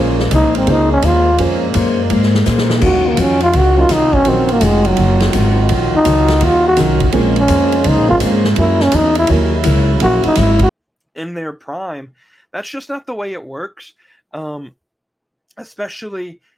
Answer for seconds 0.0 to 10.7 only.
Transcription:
Already playing: A#1 A#2 G#3 A#3 C#4 F4 G#4 C5
0.19 snare
0.31 C2 A#3 C#4 D#4 G#4 C5, hi-hat pedal, ride
0.43 A#1
0.55 G#1 C4, ride
0.67 C#2 A#3 C#4 D#4 F4 G#4 C5, ride
0.92 C#4
1.02 D#2 A#3 C#4 F4 G#4 C5, hi-hat pedal, ride
1.38 F2 A#3 C#4 F4 G#4 C5, ride
1.74 F#2 A#3 C#4 G#4 C5, hi-hat pedal, ride
2.10 G#2 A#3 C#4 G#4 C5, ride
2.23 snare
2.35 snare
2.46 A#2 A#3 C#4 G#4 C5, snare, hi-hat pedal
2.58 snare
2.70 snare
2.81 D#2 D#3 F#3 C#4 D#4 F4 F#4 A#4, kick, crash
3.08 A#3
3.17 F2 D#3 F#3 C#4 F4, hi-hat pedal, ride
3.40 F4, ride
3.53 C#2 D#3 F#3 C#4 F4 F#4, ride
3.77 F#3 C#4 D#4 F4 A#4
3.89 C2 D#3 F#3 C#4 D#4 F4, snare, hi-hat pedal, ride
4.13 C#4, kick
4.25 A#1 D#3 F#3 C4 C#4 D#4 F4 A#4, ride
4.49 A#3, ride
4.61 F1 D#3 F#3 G#3 C#4 F4, hi-hat pedal, ride
4.85 F#3, ride
4.97 F#1 D#3 F#3 C#4 F4, ride
5.20 snare, ride
5.33 G#1 D#3 F#3 C#4 F4, hi-hat pedal, ride
5.69 A#1 D#3 F#3 C#4 F4, ride
5.94 D#4, muted upright bass stroke
6.04 C#2 D#3 F#3 C#4 D#4 F4 A#4, hi-hat pedal, ride
6.28 snare, ride
6.40 D#2 D#3 F#3 C#4 F4, ride
6.45 F4
6.68 F#4
6.76 C2 D#3 F#3 C#4 D#4 F4 A#4, snare, hi-hat pedal, ride
7.00 kick, ride
7.12 A#1 C#3 G#3 A#3 C4 C#4 F4 G#4 A#4 C5, ride
7.36 C#4, ride
7.48 F2 A#3 C#4 G#4 C5, hi-hat pedal, ride
7.72 ride
7.84 C#2 A#3 C#4 G#4 C5, ride
7.88 D#4
7.97 A#1
8.08 G#1 G#3 C4 C#4 F4 A#4
8.20 G#2 A#3 C#4 G#4 C5, hi-hat pedal, ride
8.44 snare
8.55 F#2 C#3 F#3 A#3 C#4 E4 A#4, ride
8.59 E4 A#4
8.80 C#4, snare
8.92 E2 F#3 C#4 D#4 E4 A#4, hi-hat pedal, ride
9.15 E4, ride
9.27 D#2 F#3 A#3 C#4 E4 A#4, ride
9.64 C#2 F#3 C#4 E4 A#4, hi-hat pedal, ride
10.00 A#1 F#3 A#3 C#4 E4 F#4 A#4, ride
10.23 D#4, muted upright bass stroke, ride
10.35 G#1 F#3 C#4 E4 A#4, snare, hi-hat pedal, ride
10.39 E4
10.59 F#4, kick, ride

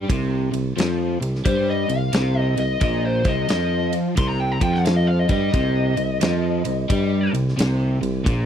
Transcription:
0.08 C2 C3, kick, ride
0.52 C2 C3, ride
0.76 F2 F3, snare, ride
1.21 C2 C3, ride
1.35 snare
1.45 G2 G3 C5, kick, ride
1.70 D#5
1.89 C2 C3 F5, ride
2.13 C2 C3, snare, ride
2.38 D#5
2.57 C2 C3 D#5, ride
2.81 A#1 A#2 D#5, kick, ride
3.05 C5
3.24 C2 C3, kick, ride
3.29 D#5
3.49 F2 F3 D#5, snare, ride
3.93 ride
4.17 C2 C3 C6, kick, ride
4.29 A#5
4.40 G5
4.52 A#5
4.61 F2 F3 G5, kick, ride
4.73 F#5, snare
4.85 F5, snare, ride
4.96 D#5
5.07 F5
5.19 D#5
5.29 G2 G3 D#5, kick, ride
5.53 C2 C3, kick, ride
5.97 C2 C3, ride
6.21 F2 F3, snare, ride
6.65 C2 C3, ride
6.89 G2 G3, kick, ride
7.33 C2 C3, ride
7.49 snare
7.57 C2 C3, snare, ride
8.01 C2 C3, ride
8.25 A#1 A#2, kick, ride

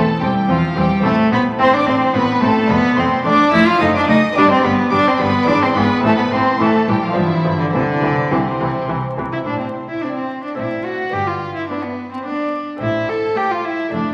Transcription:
Already playing: E2 C4 E4 G4 A4 A5
0.20 E1 E2 G3 C4 G4 G5
0.48 E1 E2 F3 C4 F4 F5
0.75 E1 E2 G3 C4 G4 G5
1.00 A2 A3 C4 E4 A4
1.05 A1 A2 A4 A5
1.31 A1 A2 B3 C4 B4 B5
1.58 A1 A2 C4 C5 C6
1.74 D4 D5 D6
1.86 A1 A2 C4 C5 C6
2.13 A1 A2 B3 C4 B4 B5
2.41 A1 A2 A3 C4 A4 A5
2.65 F2 A3 D4 A4 B4
2.69 F1 F2 A3 B3 B5
2.97 F1 F2 A3 C4 C5 C6
3.24 F1 F2 A3 D4 D5 D6
3.51 F1 F2 A3 E4 E5 E6
3.66 F4 F5 F6
3.77 F#2 A3 C4 A4 D#5 D#6
3.81 F#1 F#2 A3 D#4
3.95 D4 D5 D6
4.07 F#1 F#2 A3 D#4 D#5 D#6
4.32 G2 B3 D4 G4 D5 D6
4.36 G1 G2 G3 D4
4.49 C4 C5 C6
4.62 G1 G2 G3 B3 B4 B5
4.90 G1 G2 G3 D4 D5 D6
5.05 C4 C5 C6
5.18 G1 G2 G3 B3 B4 B5
5.43 B3 D4 E4 D6
5.47 G#1 G#2 E3 D4 D5
5.61 C4 C5 C6
5.74 G#1 G#2 E3 B3 B4 B5
5.99 A3 C4 E4
6.03 A1 A2 E3 A3 A4 A5
6.17 B3 B4 B5
6.31 A1 A2 E3 C4 C5 C6
6.59 A1 A2 E3 A3 A4 A5
6.87 A1 A2 E3 G3 G4 G5
7.03 F3 F4 F5
7.11 B3 D4 F4
7.15 G1 G2 E3 F3 E4 E5
7.44 G1 G2 F3
7.58 D3 D4 D5
7.70 C2 C3 D3 E3 C4 E4 D5
7.75 D4
8.02 C2 C3 E3
8.31 C2 C3 E3 C4 C5
8.60 C2 C3 E3
8.89 C2 C3 E3
9.18 C2 C3 E3
9.33 E4 E5
9.43 A2 A3 C4 D4 E4
9.47 A1 A2 D5
9.59 C4 C5
9.88 E4 E5
10.02 C4 D4 D5 E5
10.15 C4 C5
10.44 D4 D5
10.55 A2 A3 C4 D4 E4
10.59 A1 A2 C4 D5 E5
10.84 F#4 F#5
11.10 B3 D4 G4
11.14 G1 G2 G5
11.27 F4 F5
11.55 E4 E5
11.69 B3 D4 D5
11.82 B3 B4
12.12 C4 C5
12.25 B3 D4 D5
12.76 A3 C4
12.81 A1 A2 E4 E5
13.08 A4 A5
13.36 A3 G4 C5 G5
13.51 F4 F5
13.65 E4 E5
13.89 F2 A3 D4 D5
13.93 F1 F2 A3 D4 D5

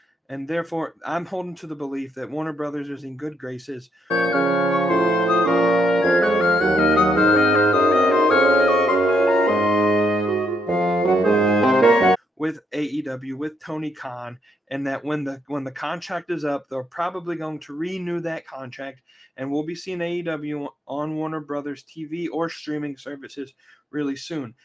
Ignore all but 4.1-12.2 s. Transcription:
Already playing: A#2 F3 C#4 C#5 G6
4.32 C#3 F3 C#4 C#5 F6
4.70 C#6
4.88 A2 F4 C5 C6
5.28 D#6
5.45 A#2 F3 C#4 A#4 C#6
6.02 F2 F3 F4 F5 G#6
6.22 G#3 G#4 C#5 F#6
6.40 F3 F4 F5 F6
6.59 D#2 F#3 F#4 F#5 F#6
6.77 A#3 D#4 D#5 F6
6.96 F#3 F#4 F#5 D#6
7.14 G#2 D#4 G#4 C5 F6
7.33 C4 C5
7.37 D#5
7.53 D#4 G#4 C5
7.72 F#2 D#4 G#4 C5 D#6
7.90 C4 F#4 D#5
8.09 D#4 G#4 C5 C6
8.28 F2 C#4 G#4 C#5 F6
8.59 D#5
8.68 C#6
8.87 F#2 C#4 F#4 F5 C6
9.06 G#5
9.17 F4
9.27 A#5
9.47 G#2 G#3 D#4 D#5 C6
10.07 G#4
10.27 F#4
10.47 F4
10.67 F2 F3 F4 F5
11.05 F#2 F#3 F#4 F#5
11.24 G#2 G#3 G#4 C5 G#5
11.62 C3 C4 C5 C6
11.81 A#2 A#3 A#4 C#5 A#5
12.00 F#2 F#3 F#4 F#5

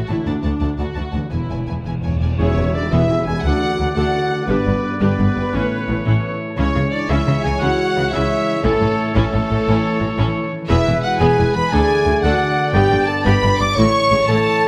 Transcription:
Already playing: A2 C#4 E4 A4
0.07 A1 A2 D3 E4 C#5 E5 A5
0.14 D4
0.19 F#4
0.23 D2 D4 A4 D5 A5
0.27 F#5
0.43 D2 D5 F#5 A5
0.60 D2 D5 F#5 A5
0.78 D2 F#4 D5 F#5 A5
0.95 D2 D5 F#5 A5
1.13 D2 E3 D5 F#5 A5
1.19 B3
1.24 E4
1.28 E1 E2 E4 G#4 B4 E5 G#5
1.47 E1 E2 B4 E5 G#5
1.56 E2
1.64 E1 E2 G#5
1.68 E2 B4 E5
1.78 E2
1.85 E1 E2 B4 G#5
1.93 E2
2.01 E1 E2 C#5 G#5
2.08 E2
2.15 E2
2.21 E1 E2 D5 G#5
2.38 E1 E2 B2 E3 G#3 B3 C#4 G#4 C#5 E5, tam-tam
2.49 B3
2.57 E1 E2 G#3 E4
2.67 G#4
2.74 D4 B4 D5
2.85 E5
2.90 E1 E2 B2 G#3 B3 E4 G#4 E5 G#5
3.01 B5
3.09 E1 E2 G#3 E4 G#5
3.17 C#3 B5
3.25 E1 E2 E3 B3 G#4 G#5
3.36 B5
3.43 D2 D3 A3 D4 F#4 A4 D5 F#5
3.54 A3
3.62 D4
3.71 A4
3.78 D2 F#3 D4
3.88 D5
3.94 D2 D3 A3 D4 F#4 A4 D5 F#5 A5
3.98 F#5
4.05 D5
4.22 D5
4.31 A5
4.40 D5
4.48 G1 G2 D3 G3 B3 D4 G4 B4 D5
4.57 D3
4.66 G1 G2 B3 D4
4.75 G4
4.84 B4
4.93 D5
5.00 G1 G2 D3 G3 B3 D4 G4 B4 D5 G5
5.11 B5
5.19 G1 G2 B3 D4 G5
5.28 B5
5.36 G1 G2 G3 B3 G5
5.45 B5
5.53 A1 A2 E3 A3 C#4 E4 C#5
5.63 E3
5.71 C#4
5.80 E4
5.88 A1 A2 E3 A3 A4
5.98 C#5
6.05 A1 A2 C#4 E4 E5
6.15 A5
6.24 E5
6.33 A5
6.41 E5
6.50 A5
6.57 C#2 C#3 E3 G#3 C#4 E4 C#5
6.68 G#3
6.74 C#2 C#3 G#3 C#4
6.85 E4
6.91 D4 G#4 D5
7.08 C#2 C#3 E3 G#3 C#4 E4 C#5 E5
7.19 G#5
7.27 C#2 C#3 G#3 C#4 E5
7.36 G#5
7.43 C#2 C#3 E3 G#3 G#4 E5 G#5
7.53 G#5
7.60 C#2 C#3 C#4 E4 F#4 E5 F#5
7.70 G#5
7.78 E5
7.86 C#5
7.95 C#2 C#3 E3 G#3 G#4
8.04 E4
8.12 C#2 C#3 E3 G#3 C#4 E4 C#5 E5
8.21 G#3
8.30 C#4
8.39 G#3
8.48 C#4
8.56 G#3
8.63 A1 A2 E3 A3 C#4 E4 A4 C#5
8.73 E3
8.81 A1 A2 A3 C#4
8.90 E4
8.98 A4
9.06 C#5
9.14 A1 A2 E3 A3 C#4 E4 A4 C#5 E5
9.24 A5
9.32 A1 A2 A3 C#4
9.42 A5
9.49 A1 A2 E3 A3 E5
9.59 A5
9.67 A1 A2 C#4 E4 E5
9.84 E5
9.93 C#5
10.01 A1 A2 E3 A3 A4
10.11 E4
10.18 A1 A2 C#4 E4
10.27 E3
10.35 C#4
10.44 E3
10.53 C#4
10.61 E3
10.67 E1 E2 E3 G#3 B3 E4 G#4 B4 E5
10.86 E1 E2 G#3 E4
10.97 G#4
11.03 F#4 B4 F#5
11.13 E5
11.19 E1 E2 B3 G#4 G#5
11.31 B5
11.38 E1 E2 G#3 E4 G#5
11.47 B5
11.54 E1 E2 E3 B3 B4 G#5 B5
11.71 D2 D3 A3 D4 G#4 A4 D5 G#5
11.82 A3
11.90 D4
12.06 D2 F#3 D4
12.16 D5
12.23 D2 D4 A4 F#5 A5
12.27 F#4
12.33 D5
12.41 A5
12.50 D5
12.59 A5
12.67 D5
12.74 G1 G2 B3 G4 G5
12.90 G1 G2 G3 D4
13.01 G4
13.07 A4 B4 A5
13.18 D5
13.25 G1 G2 B3 G4 B4 G5 B5
13.42 G1 G2 G3 D4 G5
13.57 G1 G2 D3 B3 D5 G5 D6
13.62 D6
13.69 B5
13.75 A1 A2 E3 A3 E4 C#5 C#6
13.86 E3
13.95 C#4
14.03 E4
14.11 A1 A2 C#3 A3 A4
14.27 A1 A2 A3 E4 A4 E5 A5
14.46 E5

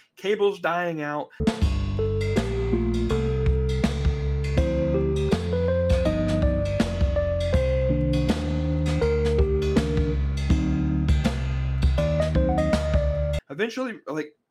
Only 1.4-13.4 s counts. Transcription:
Already playing: A4
1.47 snare
1.62 G1, kick, ride
1.99 A4
2.20 ride
2.36 A#1 G4, snare, hi-hat pedal, ride
2.72 A3 A#3 F4
2.93 ride
3.09 C2 A4, ride
3.46 kick
3.69 ride
3.84 C#2, snare, hi-hat pedal, ride
4.05 kick
4.44 ride
4.56 D2 F3 C4 E4 C5, kick, ride
4.94 G4
5.16 ride
5.31 F2 A4, snare, hi-hat pedal, ride
5.53 B4
5.68 C5
5.89 kick, snare, ride
6.04 G1 F3 B3 D#4 D#5, ride
6.28 snare
6.42 D5, kick
6.65 ride
6.80 F1, snare, hi-hat pedal, ride
7.01 kick
7.16 D5
7.40 ride
7.53 C2 C5, kick, ride
7.89 D#3 A#3 D4
8.13 ride
8.27 D#2, snare, hi-hat pedal, ride
8.85 snare, ride
9.01 D2 A#4, ride
9.25 snare
9.38 G4, kick
9.62 ride
9.75 C#2 D#3 A#3 D4 A#4, snare, hi-hat pedal, ride
9.97 kick
10.37 ride
10.49 D2 F#3 C4 D#4, kick, ride
11.08 kick, ride
11.24 C2, snare, hi-hat pedal, ride
11.82 kick, ride
11.98 D#2 D5, ride
12.20 D#5, snare
12.35 F#3 C4 D#4 C5, kick
12.49 F#5
12.58 D#5, ride
12.72 D2, snare, hi-hat pedal, ride
12.94 D5, kick
13.33 ride

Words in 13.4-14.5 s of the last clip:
Eventually, like